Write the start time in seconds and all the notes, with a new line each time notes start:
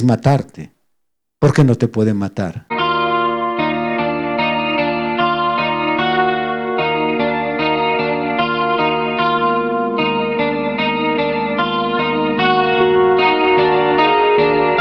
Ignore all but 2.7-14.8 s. Already playing: F5
2.78 D#2 A#3 F4 D5
3.58 D#2 D#4
3.98 D#2 D4
4.38 D#2 D#4
4.78 D#2 D4
5.19 D#2 F4
5.58 D#2 D#4
5.98 D#2 A#3 F#4 A#4
6.78 D#2 D#4
7.19 D#2 D4
7.59 D#2 D#4
7.99 D#2 D4
8.39 D#2 F4
8.79 D#2 D#4
9.19 D#2 G#3 B3 F4 A#4
9.98 D#2 D#4
10.39 D#2 D4
10.78 D#2 D#4
11.18 D#2 D4
11.58 D#2 F4
11.98 D#2 D#4
12.38 D#2 F#4 A#4 F5 A#5
12.77 D#2 F#4
13.18 D#4
13.57 D#2 D4
13.98 D#4 G#4
14.38 D#2 D4